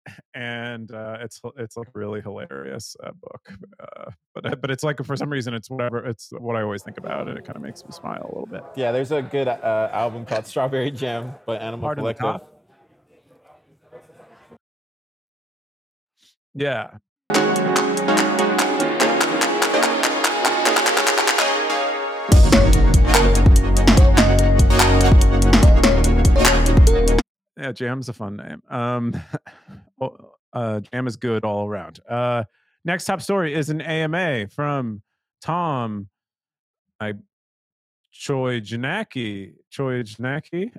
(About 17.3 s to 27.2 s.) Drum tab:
CC |----------------|----------------|----------------|x---------------|
HH |x-x-x-x-x-x-x-x-|x-x-x-x-x-x-x-x-|x-x-x-x---------|x-x-x-x-x-x-x-x-|
CP |x---x---x---x---|x-x-x-x-x-x-x-x-|xxxxxxxx--------|--------x-------|
SD |----------------|----------------|----------------|--o------------o|
BD |----------------|----------------|----------------|o-----o----o----|

CC |----------------|----------------|
HH |x-x-x-x-x-x-x-x-|x-x-x-x-x-x-x-x-|
CP |--x-----x-------|--------x-------|
SD |--o------------o|--o------------o|
BD |o-----o----o----|o-----o----o----|